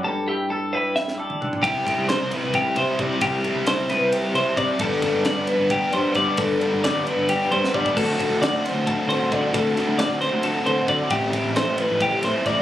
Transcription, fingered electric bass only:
X:1
M:7/8
L:1/16
Q:1/4=133
K:G
V:1 name="Fingered electric bass" clef=bass
z12 z2 | C,,2 z C,,2 C,, z C,,2 z C, z C, z | C,,2 z C,,2 C,, z C,,2 z C, z C, z | G,,,2 z G,,,2 G,,, z G,,,2 z G,, z G,, z |
G,,,2 z G,,,2 G,,, z G,,,2 z G,, z G,, z | D,,2 z D,,2 D,, z D,,2 z D, z D, z | D,,2 z D,,2 D,, z D,,2 z D, z D, z | A,,,2 z A,,,2 A,,, z A,,,2 z A,, z A,,, z |]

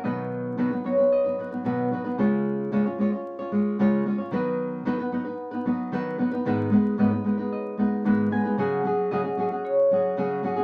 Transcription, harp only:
X:1
M:4/4
L:1/8
Q:1/4=112
K:Cblyd
V:1 name="Harp"
^d2 z _d ^d3 z | z8 | z8 | z2 e2 e3 a |
g2 e2 d2 z2 |]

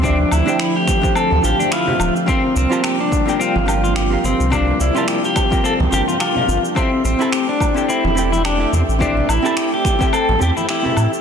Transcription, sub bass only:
X:1
M:4/4
L:1/16
Q:"Swing 16ths" 1/4=107
K:Cmix
V:1 name="Sub bass" clef=bass
D,, z D,, z6 D,, A,,, z3 D,,, z | z2 C,, z6 G,,,4 z G,,, C,,- | C,, z C,, z6 C,, G,,, z3 G,,, z | z2 A,,, z6 E,,,4 z E,, A,,,- |
A,,, z A,,, z6 A,,, E,, z3 A,, z |]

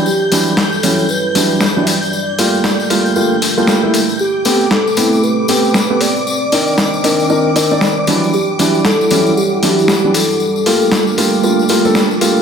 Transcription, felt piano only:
X:1
M:4/4
L:1/16
Q:"Swing 16ths" 1/4=116
K:Ephr
V:1 name="Felt piano"
z2 [E,^F,G,D] z3 [E,F,G,^C] z3 [E,F,G,D]2 z [E,F,G,D] z2 | z2 [G,A,_B,F]4 [G,A,B,F]2 [G,A,B,F] z2 [G,A,B,F]2 [G,A,B,E] z2 | z2 [A,B,CG] z3 [A,B,CE] z3 [A,B,CG]2 z [A,B,CG] z2 | z2 [CD_E_B]4 [CDEB]2 [CDEB] z [CDEB] [CDEd] z2 [=E,^F,G,D]2 |
z2 [E,^F,G,D] z3 [E,F,G,^C] z3 [E,F,G,D]2 z [E,F,G,D] z2 | z2 [G,A,_B,F]4 [G,A,B,F]2 [G,A,B,F] z [G,A,B,F] [G,A,B,A] z2 [G,A,B,F]2 |]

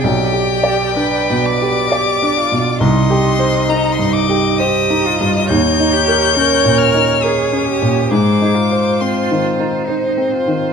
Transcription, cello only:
X:1
M:3/4
L:1/8
Q:1/4=68
K:Cm
V:1 name="Cello"
G2 =B2 G F | E2 E2 G F | E G B2 A G | A F3 E F |]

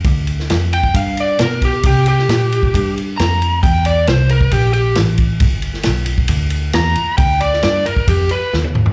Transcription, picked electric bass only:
X:1
M:4/4
L:1/8
Q:1/4=134
K:C
V:1 name="Picked electric bass" clef=bass
D,,2 F,,2 G,,2 B,,2 | C,2 _B,,2 G,,2 F,,2 | E,,2 C,,2 _B,,,2 A,,,2 | G,,,2 B,,,2 D,,2 E,, z |
D,,2 G,, z F,, z _E,,2 |]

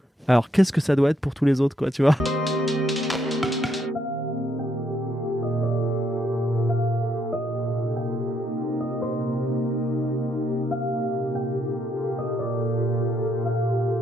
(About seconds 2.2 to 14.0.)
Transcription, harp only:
X:1
M:4/4
L:1/8
Q:1/4=142
K:Gm
V:1 name="Harp"
c6 z2 | f3 g4 e | d4- d f z2 | e3 g4 e |
c6 z2 | f3 g4 e | d4- d f z2 |]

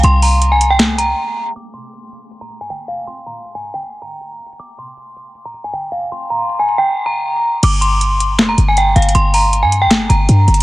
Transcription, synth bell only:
X:1
M:4/4
L:1/16
Q:1/4=158
K:Gphr
V:1 name="Synth bell"
c'2 b3 a2 g z2 b6 | d'2 c'6- c' b2 a g2 f2 | c'2 b3 a2 g z2 b6 | d'2 c'6- c' b2 a g2 f2 |
c'2 b3 a2 g z2 b6 | d'2 c'6- c' b2 a g2 f2 | c'2 b3 a2 g z2 b6 |]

